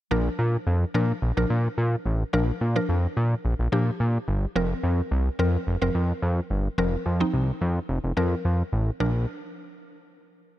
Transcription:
0.11 A#1 F3 D4 A#4
0.39 A#2
0.67 F2
0.94 A#2 F3 D4 A#4
1.22 A#1
1.37 A#1 F3 D4 A#4
1.50 A#2
1.78 A#2
2.06 A1
2.33 A#1 F3 D4 A#4
2.61 A#2
2.76 F3 D4 A#4
2.89 F2
3.17 A#2
3.45 A#1
3.59 A#1
3.72 A#2 F3 D4 G4
4.00 A#2
4.28 G1
4.56 F1 F3 C4 A#4
4.83 F2
5.11 C2
5.39 F2 F3 C4 A#4
5.67 F1
5.82 F1 F3 C4 A#4
5.95 F2
6.22 F2
6.50 G1
6.78 F1 F3 C4 A#4
7.06 F2
7.20 F3 C4 D#4
7.34 C2
7.61 F2
7.89 F1
8.04 F1
8.17 F2 F3 C4 A#4
8.45 F2
8.73 A1
9.00 A#1 F3 D4 A#4

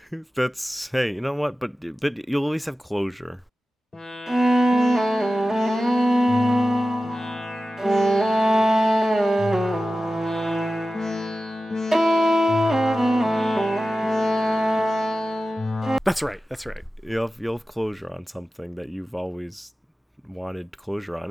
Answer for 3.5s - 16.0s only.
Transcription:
3.93 E3
4.29 B3
4.71 A3
4.96 A3
5.21 G3
5.49 A3
5.68 A#3
5.87 B3
6.27 A2
7.04 E3
7.81 G3 A3
8.21 A3
8.61 A3
9.03 G#3
9.21 G3
9.38 A2
9.53 F#3
9.73 E3
10.15 E3
10.94 A3
11.70 A3
11.91 E4
12.48 A2
12.71 C4
12.98 B3
13.21 E3 A3
13.56 G3
13.77 A3
14.02 A3
14.78 A3
15.56 A2
15.86 C4

